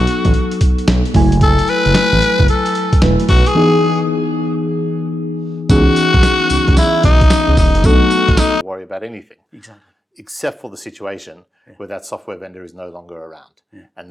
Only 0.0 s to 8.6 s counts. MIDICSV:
0, 0, Header, 1, 5, 480
1, 0, Start_track
1, 0, Tempo, 535714
1, 1264, Time_signature, 4, 2, 24, 8
1, 7714, End_track
2, 0, Start_track
2, 0, Title_t, "Tenor saxophone"
2, 0, Program_c, 0, 66
2, 0, Note_on_c, 0, 66, 97
2, 547, Note_off_c, 0, 66, 0
2, 1277, Note_on_c, 0, 69, 104
2, 1516, Note_on_c, 0, 71, 122
2, 1529, Note_off_c, 0, 69, 0
2, 2230, Note_off_c, 0, 71, 0
2, 2237, Note_on_c, 0, 69, 92
2, 2678, Note_off_c, 0, 69, 0
2, 2951, Note_on_c, 0, 66, 98
2, 3111, Note_on_c, 0, 68, 103
2, 3125, Note_off_c, 0, 66, 0
2, 3587, Note_off_c, 0, 68, 0
2, 5113, Note_on_c, 0, 66, 125
2, 6033, Note_off_c, 0, 66, 0
2, 6073, Note_on_c, 0, 64, 107
2, 6292, Note_off_c, 0, 64, 0
2, 6315, Note_on_c, 0, 63, 100
2, 6756, Note_off_c, 0, 63, 0
2, 6796, Note_on_c, 0, 63, 94
2, 7040, Note_on_c, 0, 66, 116
2, 7054, Note_off_c, 0, 63, 0
2, 7518, Note_on_c, 0, 63, 101
2, 7532, Note_off_c, 0, 66, 0
2, 7714, Note_off_c, 0, 63, 0
2, 7714, End_track
3, 0, Start_track
3, 0, Title_t, "FM electric piano"
3, 0, Program_c, 1, 5
3, 0, Control_c, 1, 64, 127
3, 0, Note_on_c, 1, 54, 67
3, 0, Note_on_c, 1, 59, 57
3, 0, Note_on_c, 1, 63, 60
3, 0, Note_on_c, 1, 69, 76
3, 989, Note_off_c, 1, 54, 0
3, 993, Note_off_c, 1, 59, 0
3, 997, Note_off_c, 1, 63, 0
3, 1000, Note_off_c, 1, 69, 0
3, 1020, Note_on_c, 1, 54, 70
3, 1027, Note_on_c, 1, 57, 71
3, 1034, Note_on_c, 1, 64, 66
3, 1035, Control_c, 1, 64, 0
3, 1042, Note_on_c, 1, 80, 78
3, 1176, Control_c, 1, 64, 127
3, 2669, Note_off_c, 1, 54, 0
3, 2672, Note_off_c, 1, 57, 0
3, 2676, Note_off_c, 1, 64, 0
3, 2679, Note_off_c, 1, 80, 0
3, 2704, Note_on_c, 1, 54, 52
3, 2707, Note_on_c, 1, 57, 51
3, 2711, Note_on_c, 1, 64, 46
3, 2715, Note_on_c, 1, 71, 61
3, 3179, Note_on_c, 1, 52, 71
3, 3184, Note_off_c, 1, 54, 0
3, 3186, Note_off_c, 1, 57, 0
3, 3187, Note_on_c, 1, 59, 67
3, 3188, Note_off_c, 1, 64, 0
3, 3190, Note_off_c, 1, 71, 0
3, 3194, Note_on_c, 1, 63, 64
3, 3195, Control_c, 1, 64, 0
3, 3201, Note_on_c, 1, 68, 74
3, 3337, Control_c, 1, 64, 127
3, 5066, Note_off_c, 1, 52, 0
3, 5070, Note_off_c, 1, 59, 0
3, 5074, Note_off_c, 1, 63, 0
3, 5077, Note_off_c, 1, 68, 0
3, 5100, Note_on_c, 1, 52, 65
3, 5106, Note_on_c, 1, 59, 61
3, 5111, Note_on_c, 1, 61, 65
3, 5115, Control_c, 1, 64, 0
3, 5116, Note_on_c, 1, 63, 64
3, 5122, Note_on_c, 1, 68, 77
3, 5287, Control_c, 1, 64, 127
3, 6986, Note_off_c, 1, 52, 0
3, 6990, Note_off_c, 1, 59, 0
3, 6992, Note_off_c, 1, 61, 0
3, 6994, Note_off_c, 1, 63, 0
3, 6997, Note_off_c, 1, 68, 0
3, 7020, Note_on_c, 1, 54, 66
3, 7024, Note_on_c, 1, 57, 61
3, 7030, Note_on_c, 1, 59, 65
3, 7035, Note_on_c, 1, 62, 54
3, 7037, Control_c, 1, 64, 0
3, 7041, Note_on_c, 1, 69, 82
3, 7093, Note_on_c, 1, 63, 60
3, 7106, Note_off_c, 1, 62, 0
3, 7202, Control_c, 1, 64, 127
3, 7714, Note_off_c, 1, 54, 0
3, 7714, Note_off_c, 1, 57, 0
3, 7714, Note_off_c, 1, 59, 0
3, 7714, Note_off_c, 1, 63, 0
3, 7714, Note_off_c, 1, 69, 0
3, 7714, End_track
4, 0, Start_track
4, 0, Title_t, "Analog synth bass"
4, 0, Program_c, 2, 38
4, 225, Note_on_c, 2, 33, 96
4, 290, Note_off_c, 2, 33, 0
4, 787, Note_on_c, 2, 35, 99
4, 915, Note_off_c, 2, 35, 0
4, 1028, Note_on_c, 2, 30, 97
4, 1415, Note_off_c, 2, 30, 0
4, 1665, Note_on_c, 2, 30, 84
4, 1730, Note_off_c, 2, 30, 0
4, 1905, Note_on_c, 2, 33, 91
4, 1970, Note_off_c, 2, 33, 0
4, 2145, Note_on_c, 2, 30, 88
4, 2210, Note_off_c, 2, 30, 0
4, 2708, Note_on_c, 2, 28, 98
4, 2835, Note_off_c, 2, 28, 0
4, 2947, Note_on_c, 2, 35, 96
4, 3075, Note_off_c, 2, 35, 0
4, 5104, Note_on_c, 2, 37, 116
4, 5233, Note_off_c, 2, 37, 0
4, 5504, Note_on_c, 2, 35, 93
4, 5570, Note_off_c, 2, 35, 0
4, 5827, Note_on_c, 2, 37, 53
4, 5890, Note_off_c, 2, 37, 0
4, 5985, Note_on_c, 2, 37, 88
4, 6050, Note_off_c, 2, 37, 0
4, 6308, Note_on_c, 2, 35, 97
4, 6501, Note_off_c, 2, 35, 0
4, 6705, Note_on_c, 2, 37, 85
4, 6770, Note_off_c, 2, 37, 0
4, 6787, Note_on_c, 2, 28, 88
4, 6914, Note_off_c, 2, 28, 0
4, 6943, Note_on_c, 2, 30, 89
4, 7009, Note_off_c, 2, 30, 0
4, 7025, Note_on_c, 2, 35, 107
4, 7153, Note_off_c, 2, 35, 0
4, 7425, Note_on_c, 2, 33, 93
4, 7490, Note_off_c, 2, 33, 0
4, 7714, End_track
5, 0, Start_track
5, 0, Title_t, "Drums"
5, 65, Note_on_c, 9, 42, 75
5, 155, Note_off_c, 9, 42, 0
5, 221, Note_on_c, 9, 42, 44
5, 224, Note_on_c, 9, 36, 87
5, 303, Note_off_c, 9, 42, 0
5, 303, Note_on_c, 9, 42, 63
5, 314, Note_off_c, 9, 36, 0
5, 392, Note_off_c, 9, 42, 0
5, 461, Note_on_c, 9, 42, 58
5, 545, Note_off_c, 9, 42, 0
5, 545, Note_on_c, 9, 42, 75
5, 547, Note_on_c, 9, 36, 82
5, 634, Note_off_c, 9, 42, 0
5, 637, Note_off_c, 9, 36, 0
5, 703, Note_on_c, 9, 42, 54
5, 785, Note_off_c, 9, 42, 0
5, 785, Note_on_c, 9, 42, 84
5, 786, Note_on_c, 9, 38, 112
5, 874, Note_off_c, 9, 42, 0
5, 876, Note_off_c, 9, 38, 0
5, 945, Note_on_c, 9, 42, 64
5, 1024, Note_on_c, 9, 46, 78
5, 1027, Note_on_c, 9, 36, 104
5, 1035, Note_off_c, 9, 42, 0
5, 1114, Note_off_c, 9, 46, 0
5, 1116, Note_off_c, 9, 36, 0
5, 1184, Note_on_c, 9, 42, 60
5, 1263, Note_off_c, 9, 42, 0
5, 1263, Note_on_c, 9, 36, 101
5, 1263, Note_on_c, 9, 42, 76
5, 1353, Note_off_c, 9, 36, 0
5, 1353, Note_off_c, 9, 42, 0
5, 1423, Note_on_c, 9, 42, 54
5, 1503, Note_off_c, 9, 42, 0
5, 1503, Note_on_c, 9, 42, 68
5, 1592, Note_off_c, 9, 42, 0
5, 1664, Note_on_c, 9, 42, 40
5, 1744, Note_off_c, 9, 42, 0
5, 1744, Note_on_c, 9, 38, 114
5, 1744, Note_on_c, 9, 42, 70
5, 1833, Note_off_c, 9, 38, 0
5, 1833, Note_off_c, 9, 42, 0
5, 1903, Note_on_c, 9, 42, 48
5, 1987, Note_off_c, 9, 42, 0
5, 1987, Note_on_c, 9, 42, 77
5, 2076, Note_off_c, 9, 42, 0
5, 2143, Note_on_c, 9, 42, 43
5, 2144, Note_on_c, 9, 36, 84
5, 2224, Note_off_c, 9, 42, 0
5, 2224, Note_on_c, 9, 42, 70
5, 2234, Note_off_c, 9, 36, 0
5, 2313, Note_off_c, 9, 42, 0
5, 2381, Note_on_c, 9, 42, 55
5, 2465, Note_off_c, 9, 42, 0
5, 2465, Note_on_c, 9, 42, 78
5, 2555, Note_off_c, 9, 42, 0
5, 2622, Note_on_c, 9, 36, 99
5, 2623, Note_on_c, 9, 42, 53
5, 2703, Note_off_c, 9, 42, 0
5, 2703, Note_on_c, 9, 42, 84
5, 2705, Note_on_c, 9, 38, 108
5, 2712, Note_off_c, 9, 36, 0
5, 2793, Note_off_c, 9, 42, 0
5, 2795, Note_off_c, 9, 38, 0
5, 2864, Note_on_c, 9, 42, 64
5, 2944, Note_on_c, 9, 46, 78
5, 2946, Note_on_c, 9, 36, 100
5, 2953, Note_off_c, 9, 42, 0
5, 3033, Note_off_c, 9, 46, 0
5, 3035, Note_off_c, 9, 36, 0
5, 3104, Note_on_c, 9, 42, 59
5, 3193, Note_off_c, 9, 42, 0
5, 5103, Note_on_c, 9, 36, 118
5, 5103, Note_on_c, 9, 42, 81
5, 5103, Note_on_c, 9, 54, 73
5, 5193, Note_off_c, 9, 36, 0
5, 5193, Note_off_c, 9, 42, 0
5, 5193, Note_off_c, 9, 54, 0
5, 5342, Note_on_c, 9, 42, 80
5, 5346, Note_on_c, 9, 54, 66
5, 5432, Note_off_c, 9, 42, 0
5, 5435, Note_off_c, 9, 54, 0
5, 5502, Note_on_c, 9, 42, 46
5, 5503, Note_on_c, 9, 36, 101
5, 5582, Note_on_c, 9, 38, 111
5, 5583, Note_off_c, 9, 42, 0
5, 5583, Note_on_c, 9, 42, 74
5, 5585, Note_on_c, 9, 54, 90
5, 5593, Note_off_c, 9, 36, 0
5, 5672, Note_off_c, 9, 38, 0
5, 5672, Note_off_c, 9, 42, 0
5, 5674, Note_off_c, 9, 54, 0
5, 5822, Note_on_c, 9, 54, 79
5, 5825, Note_on_c, 9, 42, 80
5, 5911, Note_off_c, 9, 54, 0
5, 5914, Note_off_c, 9, 42, 0
5, 5982, Note_on_c, 9, 42, 43
5, 5984, Note_on_c, 9, 36, 89
5, 6063, Note_off_c, 9, 42, 0
5, 6063, Note_on_c, 9, 42, 71
5, 6063, Note_on_c, 9, 54, 78
5, 6064, Note_on_c, 9, 38, 72
5, 6073, Note_off_c, 9, 36, 0
5, 6153, Note_off_c, 9, 42, 0
5, 6153, Note_off_c, 9, 54, 0
5, 6154, Note_off_c, 9, 38, 0
5, 6302, Note_on_c, 9, 42, 80
5, 6306, Note_on_c, 9, 36, 90
5, 6392, Note_off_c, 9, 42, 0
5, 6395, Note_off_c, 9, 36, 0
5, 6461, Note_on_c, 9, 42, 52
5, 6462, Note_on_c, 9, 36, 103
5, 6543, Note_off_c, 9, 42, 0
5, 6543, Note_on_c, 9, 42, 85
5, 6543, Note_on_c, 9, 54, 97
5, 6544, Note_on_c, 9, 38, 114
5, 6551, Note_off_c, 9, 36, 0
5, 6633, Note_off_c, 9, 42, 0
5, 6633, Note_off_c, 9, 54, 0
5, 6634, Note_off_c, 9, 38, 0
5, 6783, Note_on_c, 9, 46, 79
5, 6785, Note_on_c, 9, 36, 102
5, 6786, Note_on_c, 9, 54, 72
5, 6873, Note_off_c, 9, 46, 0
5, 6875, Note_off_c, 9, 36, 0
5, 6875, Note_off_c, 9, 54, 0
5, 6944, Note_on_c, 9, 42, 63
5, 7023, Note_on_c, 9, 36, 114
5, 7024, Note_off_c, 9, 42, 0
5, 7024, Note_on_c, 9, 42, 86
5, 7024, Note_on_c, 9, 54, 74
5, 7113, Note_off_c, 9, 36, 0
5, 7114, Note_off_c, 9, 42, 0
5, 7114, Note_off_c, 9, 54, 0
5, 7262, Note_on_c, 9, 42, 73
5, 7266, Note_on_c, 9, 54, 68
5, 7352, Note_off_c, 9, 42, 0
5, 7356, Note_off_c, 9, 54, 0
5, 7423, Note_on_c, 9, 36, 99
5, 7423, Note_on_c, 9, 42, 46
5, 7502, Note_on_c, 9, 38, 110
5, 7503, Note_off_c, 9, 42, 0
5, 7503, Note_on_c, 9, 42, 69
5, 7505, Note_on_c, 9, 54, 101
5, 7513, Note_off_c, 9, 36, 0
5, 7592, Note_off_c, 9, 38, 0
5, 7592, Note_off_c, 9, 42, 0
5, 7594, Note_off_c, 9, 54, 0
5, 7714, End_track
0, 0, End_of_file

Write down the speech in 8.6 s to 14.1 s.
worry about anything. Exactly. Except for the situation yeah. where that software vendor is no longer around. And